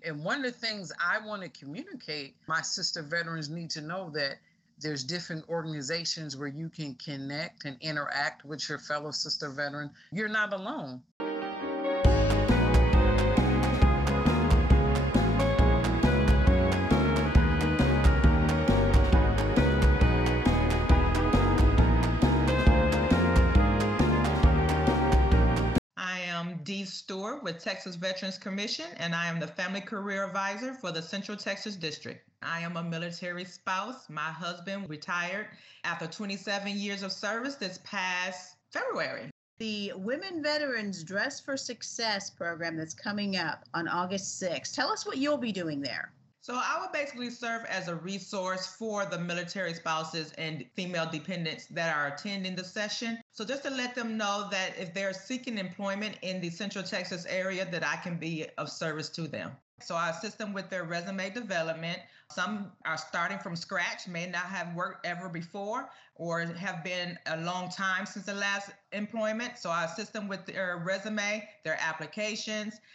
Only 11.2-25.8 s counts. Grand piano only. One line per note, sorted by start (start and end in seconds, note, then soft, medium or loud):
11.20 11.45 C#4 medium
11.20 11.45 D#4 medium
11.20 11.45 G4 medium
11.20 11.45 A#4 medium
11.60 11.89 C#4 medium
11.60 11.89 D#4 medium
11.60 11.90 G4 medium
11.60 11.90 C#5 medium
12.05 12.71 G#2 medium
12.05 12.20 G#3 medium
12.05 12.20 B3 medium
12.05 12.20 D#4 medium
12.05 12.20 F#4 medium
12.05 12.20 G#4 loud
12.29 12.41 G#3 medium
12.29 12.41 B3 medium
12.29 12.41 D#4 medium
12.29 12.42 F#4 medium
12.29 12.42 G#4 medium
12.48 12.77 G#3 medium
12.48 12.78 B3 medium
12.48 12.78 D#4 medium
12.48 12.78 F#4 medium
12.48 12.78 G#4 medium
12.93 13.59 G#2 medium
12.93 13.22 G#3 medium
12.93 13.22 C4 medium
12.93 13.22 D#4 medium
12.93 13.22 F#4 medium
12.93 13.22 G#4 medium
13.36 13.66 G#3 medium
13.36 13.66 C4 medium
13.36 13.66 D#4 medium
13.36 13.66 F#4 medium
13.36 13.67 G#4 medium
13.81 14.47 C#3 medium
13.81 13.96 G#3 loud
13.81 13.97 B3 medium
13.81 13.97 C#4 medium
13.81 13.97 F4 medium
13.81 13.97 G#4 loud
14.07 14.18 G#3 medium
14.07 14.19 B3 medium
14.07 14.19 C#4 medium
14.07 14.19 F4 medium
14.07 14.19 B4 medium
14.26 14.55 G#3 medium
14.26 14.55 B3 medium
14.26 14.55 C#4 medium
14.26 14.55 F4 medium
14.26 14.55 A#4 loud
14.70 14.99 G#3 loud
14.70 14.99 B3 medium
14.70 14.99 C#4 medium
14.70 14.99 F4 medium
14.70 14.99 G#4 loud
15.14 15.43 G#3 medium
15.14 15.43 B3 medium
15.14 15.43 C#4 medium
15.14 15.43 F4 medium
15.14 15.43 G#4 loud
15.58 16.24 A#2 medium
15.58 15.73 G#3 loud
15.58 15.74 A#3 medium
15.58 15.74 C#4 medium
15.58 15.74 E4 medium
15.58 15.74 G#4 loud
15.83 15.95 G#3 medium
15.83 15.95 A#3 medium
15.83 15.95 C#4 medium
15.83 15.95 E4 medium
15.83 15.96 F#4 medium
16.03 16.31 G#3 medium
16.03 16.32 A#3 medium
16.03 16.32 C#4 medium
16.03 16.32 E4 medium
16.03 16.32 G#4 medium
16.46 16.75 G#3 medium
16.46 16.76 A#3 medium
16.46 16.76 C#4 medium
16.46 16.76 E4 medium
16.46 16.76 F#4 loud
16.90 17.19 G#3 medium
16.90 17.20 A#3 medium
16.90 17.20 C#4 medium
16.90 17.20 E4 medium
16.90 17.20 G#4 medium
17.35 18.01 D#3 medium
17.35 17.50 G#3 loud
17.35 17.50 B3 medium
17.35 17.50 D#4 medium
17.35 17.51 G#4 medium
17.35 17.51 B4 loud
17.60 17.72 G#3 medium
17.60 17.72 B3 medium
17.60 17.72 D#4 medium
17.60 17.72 G#4 medium
17.60 17.72 B4 medium
17.79 18.08 G#3 loud
17.79 18.08 B3 medium
17.79 18.09 D#4 medium
17.79 18.09 G#4 medium
17.79 18.09 C#5 loud
18.23 18.89 D#3 medium
18.23 18.52 A#3 medium
18.23 18.52 C#4 medium
18.23 18.52 D#4 medium
18.23 18.53 G4 medium
18.23 18.53 A#4 medium
18.68 18.97 A#3 medium
18.68 18.97 C#4 medium
18.68 18.97 D#4 medium
18.68 18.97 G4 medium
18.68 18.97 A#4 medium
19.12 19.78 G#2 medium
19.12 19.27 B3 medium
19.12 19.27 D#4 medium
19.12 19.28 F#4 medium
19.12 19.28 G#4 medium
19.12 19.28 B4 loud
19.38 19.49 B3 medium
19.38 19.49 D#4 medium
19.38 19.49 F#4 medium
19.38 19.49 G#4 medium
19.38 19.50 C#5 medium
19.56 19.85 B3 medium
19.56 19.85 D#4 medium
19.56 19.85 F#4 medium
19.56 19.86 G#4 medium
19.56 19.86 A#4 medium
20.00 20.29 B3 medium
20.00 20.29 D#4 medium
20.00 20.30 F#4 medium
20.00 20.30 G#4 medium
20.00 20.30 B4 medium
20.45 20.74 B3 medium
20.45 20.74 D#4 medium
20.45 20.74 F#4 medium
20.45 20.74 G#4 medium
20.45 20.74 C#5 medium
20.89 21.55 E3 medium
20.89 21.04 B3 loud
20.89 21.04 D#4 medium
20.89 21.04 E4 medium
20.89 21.05 G#4 medium
20.89 21.05 B4 loud
21.14 21.26 B3 medium
21.14 21.26 D#4 medium
21.14 21.26 E4 medium
21.14 21.26 G#4 medium
21.14 21.26 B4 medium
21.33 21.62 B3 medium
21.33 21.62 D#4 medium
21.33 21.62 E4 medium
21.33 21.63 G#4 medium
21.33 21.63 A#4 medium
21.77 22.06 B3 loud
21.77 22.06 D#4 medium
21.77 22.06 E4 medium
21.77 22.07 G#4 medium
21.77 22.07 A#4 loud
22.22 22.51 B3 loud
22.22 22.51 D#4 medium
22.22 22.51 E4 medium
22.22 22.51 G#4 medium
22.22 22.51 A#4 loud
22.66 23.32 D3 medium
22.66 22.81 A#3 medium
22.66 22.81 D4 medium
22.66 22.81 F4 medium
22.66 22.82 G#4 loud
22.66 22.82 A#4 loud
22.92 23.03 A#3 medium
22.92 23.03 D4 medium
22.92 23.03 F4 medium
22.92 23.03 G#4 medium
22.92 23.03 A#4 medium
23.11 23.39 A#3 medium
23.11 23.39 D4 medium
23.11 23.40 F4 medium
23.11 23.40 G#4 medium
23.11 23.40 C5 medium
23.54 23.83 A#3 medium
23.54 23.83 D4 medium
23.54 23.83 F4 medium
23.54 23.84 G#4 medium
23.54 23.84 A#4 loud
23.98 24.27 A#3 medium
23.98 24.28 D4 medium
23.98 24.28 F4 medium
23.98 24.28 G#4 medium
23.98 24.28 A#4 medium
24.43 25.09 D#3 medium
24.43 24.58 A#3 loud
24.43 24.58 C#4 medium
24.43 24.58 D#4 medium
24.43 24.58 G4 medium
24.43 24.59 A#4 loud
24.68 24.79 A#3 medium
24.68 24.79 C#4 medium
24.68 24.80 D#4 medium
24.68 24.80 G4 medium
24.68 24.80 C#5 medium
24.87 25.16 A#3 loud
24.87 25.16 C#4 medium
24.87 25.16 D#4 medium
24.87 25.16 G4 medium
24.87 25.16 A#4 loud
25.31 25.60 A#3 medium
25.31 25.60 C#4 medium
25.31 25.60 D#4 medium
25.31 25.60 G4 medium
25.31 25.60 A#4 loud
25.74 25.78 A#3 medium
25.74 25.78 C#4 medium
25.74 25.78 D#4 medium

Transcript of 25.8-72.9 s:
I am Dee Stewart with Texas Veterans Commission, and I am the Family Career Advisor for the Central Texas District. I am a military spouse. My husband retired after 27 years of service this past February. The Women Veterans Dress for Success program that's coming up on August 6th. Tell us what you'll be doing there. So I will basically serve as a resource for the military spouses and female dependents that are attending the session. So just to let them know that if they're seeking employment in the Central Texas area, that I can be of service to them. So I assist them with their resume development. Some are starting from scratch, may not have worked ever before, or have been a long time since the last employment. So I assist them with their resume, their applications.